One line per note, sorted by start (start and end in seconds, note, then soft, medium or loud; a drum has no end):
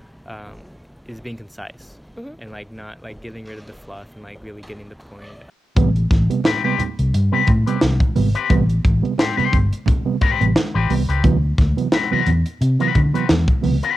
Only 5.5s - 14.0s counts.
5.76 6.04 A1 loud
5.76 5.88 C3 medium
5.76 5.88 G3 medium
5.76 5.89 B3 loud
5.76 kick loud
5.76 closed hi-hat loud
5.76 muted conga medium
5.96 closed hi-hat soft
6.11 6.27 A1 medium
6.11 6.23 A2 medium
6.11 kick loud
6.11 snare soft
6.11 closed hi-hat medium
6.11 muted conga soft
6.30 6.39 C3 medium
6.30 6.39 G3 medium
6.30 6.39 B3 medium
6.30 closed hi-hat soft
6.44 6.57 A2 medium
6.44 6.61 C4 medium
6.44 6.62 G4 medium
6.44 6.62 B4 medium
6.44 snare loud
6.44 closed hi-hat medium
6.44 high conga medium
6.64 6.73 C3 medium
6.64 6.74 G3 medium
6.64 6.74 B3 medium
6.64 6.82 C4 medium
6.64 6.81 G4 medium
6.64 6.81 B4 medium
6.79 6.87 G3 soft
6.79 6.87 B3 soft
6.79 muted fingered electric bass stroke soft
6.79 closed hi-hat medium
6.79 low conga medium
6.99 7.11 C2 medium
6.99 closed hi-hat medium
7.14 7.29 G2 medium
7.14 closed hi-hat medium
7.32 7.42 C3 medium
7.32 7.42 G3 medium
7.32 7.42 B3 medium
7.32 7.50 C4 medium
7.32 7.50 G4 medium
7.32 7.49 B4 medium
7.47 7.59 A2 medium
7.47 7.63 A2 loud
7.47 kick medium
7.47 closed hi-hat medium
7.47 muted conga soft
7.47 low conga medium
7.67 7.76 C3 medium
7.67 7.76 G3 medium
7.67 7.76 B3 medium
7.67 7.80 C4 soft
7.67 7.80 G4 soft
7.67 7.80 B4 medium
7.67 closed hi-hat medium
7.81 7.98 C2 loud
7.81 7.90 G3 soft
7.81 7.90 B3 soft
7.81 snare loud
7.81 closed hi-hat medium
7.81 high conga medium
8.00 8.10 A2 medium
8.00 kick loud
8.00 closed hi-hat soft
8.00 high conga medium
8.15 8.32 G#1 medium
8.15 8.28 C3 medium
8.15 8.28 G3 medium
8.15 8.28 B3 medium
8.15 open hi-hat medium
8.15 high conga medium
8.35 8.53 C4 medium
8.35 8.52 G4 medium
8.35 8.52 B4 medium
8.35 closed hi-hat soft
8.50 8.78 A1 loud
8.50 8.62 C3 loud
8.50 8.62 G3 medium
8.50 8.62 B3 loud
8.50 kick loud
8.50 closed hi-hat medium
8.50 muted conga medium
8.69 closed hi-hat soft
8.84 9.00 A1 medium
8.84 8.96 A2 medium
8.84 kick loud
8.84 closed hi-hat medium
8.84 muted conga soft
9.02 9.12 C3 medium
9.02 9.12 G3 medium
9.02 9.13 B3 medium
9.02 closed hi-hat medium
9.18 9.30 A2 medium
9.18 9.35 C4 medium
9.18 9.35 G4 medium
9.18 9.36 C5 medium
9.18 snare loud
9.18 closed hi-hat medium
9.18 high conga medium
9.37 9.47 C3 medium
9.37 9.47 G3 medium
9.37 9.47 B3 medium
9.37 9.57 C4 medium
9.37 9.56 G4 medium
9.37 9.56 C5 medium
9.37 muted fingered electric bass stroke soft
9.37 closed hi-hat soft
9.52 9.69 G1 loud
9.52 9.61 G3 soft
9.52 9.61 B3 soft
9.52 kick medium
9.52 closed hi-hat medium
9.52 low conga medium
9.72 closed hi-hat medium
9.86 kick loud
9.86 closed hi-hat medium
9.86 low conga medium
10.05 10.15 C3 medium
10.05 10.15 G3 medium
10.05 10.15 B3 medium
10.21 10.33 A2 medium
10.21 10.43 C4 loud
10.21 10.44 G4 medium
10.21 10.44 B4 loud
10.21 muted fingered electric bass stroke soft
10.21 kick medium
10.21 closed hi-hat medium
10.21 muted conga medium
10.40 10.53 A1 medium
10.40 10.50 C3 medium
10.40 10.50 G3 medium
10.40 10.50 B3 medium
10.40 closed hi-hat soft
10.55 10.63 G3 soft
10.55 10.63 B3 soft
10.55 snare loud
10.55 closed hi-hat medium
10.55 high conga medium
10.74 10.87 A1 medium
10.74 10.84 A2 medium
10.74 10.92 C4 medium
10.74 10.92 G4 medium
10.74 10.92 B4 medium
10.74 high conga medium
10.90 11.05 C2 medium
10.90 11.02 C3 medium
10.90 11.02 G3 medium
10.90 11.02 B3 medium
10.90 open hi-hat medium
10.90 high conga medium
11.09 11.21 C#2 medium
11.09 11.23 C4 soft
11.09 11.22 G4 soft
11.09 11.22 B4 medium
11.09 closed hi-hat soft
11.24 11.52 D2 loud
11.24 11.36 C3 medium
11.24 11.36 E3 medium
11.24 11.36 F#3 medium
11.24 11.36 B3 loud
11.24 kick loud
11.24 closed hi-hat loud
11.24 muted conga medium
11.58 11.74 D2 loud
11.58 kick loud
11.58 snare soft
11.58 closed hi-hat medium
11.58 muted conga soft
11.77 11.86 C3 medium
11.77 11.87 E3 medium
11.77 11.87 F#3 medium
11.77 11.87 B3 medium
11.77 closed hi-hat soft
11.92 12.09 C4 medium
11.92 12.09 F#4 medium
11.92 12.10 B4 medium
11.92 snare loud
11.92 closed hi-hat medium
11.92 high conga medium
12.11 12.21 C3 medium
12.11 12.21 E3 medium
12.11 12.21 F#3 medium
12.11 12.21 B3 medium
12.11 12.30 C4 medium
12.11 12.29 F#4 medium
12.11 12.29 B4 medium
12.11 muted fingered electric bass stroke soft
12.26 12.42 E2 medium
12.26 12.34 F#3 soft
12.26 12.34 B3 soft
12.26 closed hi-hat medium
12.26 low conga medium
12.46 closed hi-hat medium
12.61 12.76 C3 medium
12.61 closed hi-hat medium
12.79 12.89 C3 medium
12.79 12.89 E3 medium
12.79 12.89 F#3 medium
12.79 12.89 B3 medium
12.79 12.99 C4 medium
12.79 12.99 F#4 medium
12.79 12.99 B4 medium
12.79 closed hi-hat soft
12.95 13.11 D3 loud
12.95 kick medium
12.95 closed hi-hat medium
12.95 muted conga soft
12.95 low conga medium
13.14 13.23 C3 medium
13.14 13.23 E3 medium
13.14 13.23 F#3 medium
13.14 13.23 B3 medium
13.14 13.28 C4 soft
13.14 13.28 F#4 medium
13.14 13.27 B4 medium
13.14 closed hi-hat soft
13.29 13.45 E2 medium
13.29 13.37 F#3 soft
13.29 13.37 B3 soft
13.29 snare loud
13.29 closed hi-hat medium
13.29 high conga medium
13.48 kick loud
13.48 closed hi-hat soft
13.48 high conga medium
13.62 13.79 C#2 medium
13.62 13.75 C3 medium
13.62 13.75 E3 medium
13.62 13.75 F#3 medium
13.62 13.75 B3 medium
13.62 open hi-hat medium
13.62 high conga medium
13.83 13.96 C4 medium
13.83 13.96 F#4 medium
13.83 13.96 B4 medium
13.83 closed hi-hat soft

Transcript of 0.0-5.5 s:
um, is being concise Mhm. and like not like getting rid of the fluff and like really getting the point